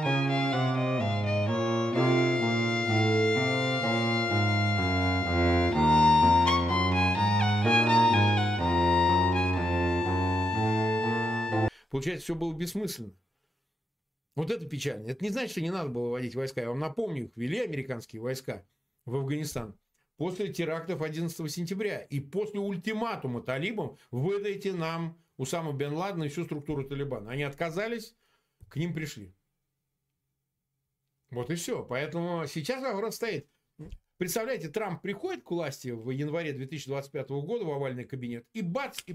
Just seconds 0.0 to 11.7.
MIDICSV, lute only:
0, 0, Header, 1, 2, 480
1, 0, Start_track
1, 0, Key_signature, -5, "minor"
1, 0, Tempo, 943396
1, 993, Time_signature, 4, 2, 24, 8
1, 2430, Tempo, 961538
1, 5878, End_track
2, 0, Start_track
2, 0, Title_t, "Lute"
2, 0, Program_c, 0, 24
2, 30, Note_on_c, 0, 49, 47
2, 30, Note_on_c, 0, 61, 39
2, 33, Note_on_c, 0, 65, 39
2, 251, Note_off_c, 0, 49, 0
2, 273, Note_on_c, 0, 48, 43
2, 493, Note_off_c, 0, 48, 0
2, 515, Note_on_c, 0, 44, 44
2, 734, Note_off_c, 0, 44, 0
2, 754, Note_on_c, 0, 46, 45
2, 972, Note_off_c, 0, 61, 0
2, 973, Note_off_c, 0, 46, 0
2, 974, Note_off_c, 0, 65, 0
2, 994, Note_on_c, 0, 48, 47
2, 994, Note_on_c, 0, 63, 38
2, 997, Note_on_c, 0, 65, 35
2, 999, Note_on_c, 0, 69, 38
2, 1212, Note_off_c, 0, 48, 0
2, 1232, Note_on_c, 0, 46, 50
2, 1450, Note_off_c, 0, 46, 0
2, 1471, Note_on_c, 0, 45, 51
2, 1690, Note_off_c, 0, 45, 0
2, 1712, Note_on_c, 0, 48, 48
2, 1930, Note_off_c, 0, 48, 0
2, 1930, Note_off_c, 0, 63, 0
2, 1931, Note_off_c, 0, 65, 0
2, 1933, Note_off_c, 0, 69, 0
2, 1949, Note_on_c, 0, 46, 54
2, 1950, Note_on_c, 0, 61, 44
2, 1953, Note_on_c, 0, 65, 43
2, 1957, Note_on_c, 0, 70, 48
2, 2170, Note_off_c, 0, 46, 0
2, 2192, Note_on_c, 0, 44, 52
2, 2412, Note_off_c, 0, 44, 0
2, 2433, Note_on_c, 0, 42, 55
2, 2652, Note_off_c, 0, 42, 0
2, 2674, Note_on_c, 0, 41, 50
2, 2892, Note_off_c, 0, 61, 0
2, 2894, Note_off_c, 0, 41, 0
2, 2895, Note_off_c, 0, 65, 0
2, 2895, Note_off_c, 0, 70, 0
2, 2916, Note_on_c, 0, 39, 55
2, 3133, Note_off_c, 0, 39, 0
2, 3152, Note_on_c, 0, 41, 55
2, 3368, Note_off_c, 0, 41, 0
2, 3390, Note_on_c, 0, 42, 57
2, 3606, Note_off_c, 0, 42, 0
2, 3625, Note_on_c, 0, 44, 53
2, 3842, Note_off_c, 0, 44, 0
2, 3862, Note_on_c, 0, 46, 65
2, 3863, Note_on_c, 0, 63, 47
2, 3864, Note_on_c, 0, 66, 46
2, 3869, Note_on_c, 0, 70, 55
2, 4081, Note_off_c, 0, 46, 0
2, 4102, Note_on_c, 0, 44, 52
2, 4321, Note_off_c, 0, 44, 0
2, 4340, Note_on_c, 0, 41, 55
2, 4561, Note_off_c, 0, 41, 0
2, 4584, Note_on_c, 0, 42, 47
2, 4805, Note_off_c, 0, 63, 0
2, 4806, Note_off_c, 0, 42, 0
2, 4806, Note_off_c, 0, 66, 0
2, 4807, Note_off_c, 0, 70, 0
2, 4824, Note_on_c, 0, 41, 45
2, 5047, Note_off_c, 0, 41, 0
2, 5067, Note_on_c, 0, 42, 48
2, 5289, Note_off_c, 0, 42, 0
2, 5312, Note_on_c, 0, 45, 43
2, 5532, Note_off_c, 0, 45, 0
2, 5554, Note_on_c, 0, 46, 44
2, 5774, Note_off_c, 0, 46, 0
2, 5796, Note_on_c, 0, 45, 48
2, 5797, Note_on_c, 0, 60, 38
2, 5798, Note_on_c, 0, 65, 41
2, 5878, Note_off_c, 0, 45, 0
2, 5878, Note_off_c, 0, 60, 0
2, 5878, Note_off_c, 0, 65, 0
2, 5878, End_track
0, 0, End_of_file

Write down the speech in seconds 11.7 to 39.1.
Получается, все было бессмысленно. Вот это печально. Это не значит, что не надо было вводить войска. Я вам напомню, их ввели американские войска в Афганистан после терактов 11 сентября и после ультиматума талибам выдайте нам Усаму бен Ладена и всю структуру Талибана. Они отказались, к ним пришли. Вот и все. Поэтому сейчас вопрос стоит. Представляете, Трамп приходит к власти в январе 2025 года в овальный кабинет, и бац, и